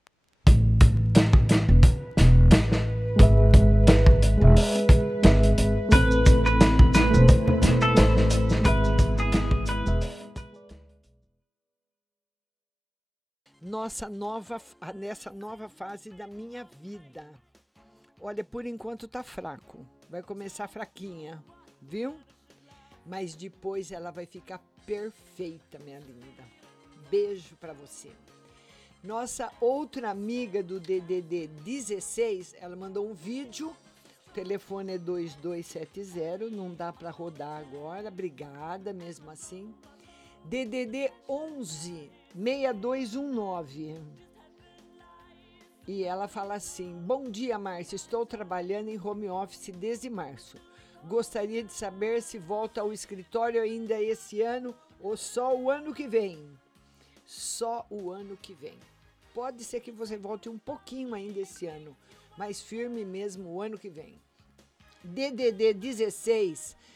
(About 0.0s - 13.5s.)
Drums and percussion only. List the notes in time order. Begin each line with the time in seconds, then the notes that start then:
0.47 kick, closed hi-hat
0.81 kick, closed hi-hat
1.15 snare, closed hi-hat
1.33 kick
1.49 snare, closed hi-hat
1.83 kick, closed hi-hat
2.17 snare, closed hi-hat
2.51 snare, closed hi-hat
2.72 snare
3.19 kick, closed hi-hat
3.54 kick, closed hi-hat
3.87 snare, closed hi-hat
4.06 kick
4.22 closed hi-hat
4.57 open hi-hat
4.76 closed hi-hat
4.89 kick, closed hi-hat
5.23 snare, closed hi-hat
5.43 closed hi-hat
5.58 closed hi-hat
5.91 kick, closed hi-hat, maracas
6.11 maracas
6.26 kick, closed hi-hat, maracas
6.46 maracas
6.61 snare, closed hi-hat, maracas
6.79 kick, low conga
6.94 snare, closed hi-hat, maracas
7.14 maracas
7.28 kick, closed hi-hat, maracas
7.47 low conga
7.62 snare, closed hi-hat, low conga, maracas
7.81 maracas
7.97 snare, closed hi-hat, maracas
8.17 snare
8.30 closed hi-hat, maracas
8.49 snare, maracas
8.65 kick, closed hi-hat, maracas
8.84 maracas
8.99 kick, closed hi-hat, maracas
9.18 maracas
9.32 snare, closed hi-hat, maracas
9.51 kick
9.66 closed hi-hat, maracas
9.87 maracas
10.01 open hi-hat, maracas
10.21 closed hi-hat
10.36 kick, closed hi-hat, maracas
10.54 maracas
10.69 snare, closed hi-hat, maracas
10.89 closed hi-hat
11.03 closed hi-hat, maracas
11.22 maracas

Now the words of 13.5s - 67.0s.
nossa nova nessa nova fase da minha vida. Olha, por enquanto tá fraco. Vai começar fraquinha, viu? Mas depois ela vai ficar perfeita, minha linda. Beijo pra você. Nossa outra amiga do DDD 16, ela mandou um vídeo. O telefone é 2270, não dá para rodar agora. Obrigada, mesmo assim. DDD 11 6219. E ela fala assim: Bom dia, Márcia. Estou trabalhando em home office desde março. Gostaria de saber se volta ao escritório ainda esse ano ou só o ano que vem. Só o ano que vem. Pode ser que você volte um pouquinho ainda esse ano, mas firme mesmo o ano que vem. DDD 16,